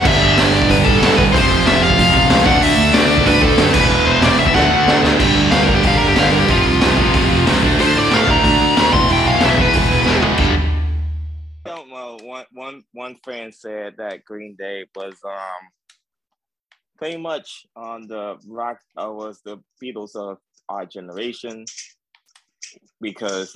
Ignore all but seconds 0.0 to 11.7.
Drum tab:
CC |x---------------|----------------|--------------x-|----------------|
HH |----o---o---o---|o---o---o---o---|o---o---o---o---|----o-----------|
SD |----o-------o---|----o-------o---|----o-------o---|----o---o---o-o-|
FT |----------------|----------------|----------------|----------------|
BD |o------oo-o---o-|o------oo-o---o-|-------oo-o---o-|-------oo-------|

CC |x---------------|----------------|----------------|----------------|
HH |----o---o---o---|o---o---o---o---|o---o---o---o---|o---o---o-------|
SD |----o-------o---|----o-------o---|----o-------o---|----o-------o---|
FT |----------------|----------------|----------------|--------------o-|
BD |o-----o-o-------|o-----o-o-----o-|------o-o-----o-|------o-o-------|

CC |x---------------|
HH |----------------|
SD |----------------|
FT |----------------|
BD |o---------------|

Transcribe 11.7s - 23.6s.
don't know, one one one fan said that Green Day was um pretty much on the rock uh, was the Beatles of our generation because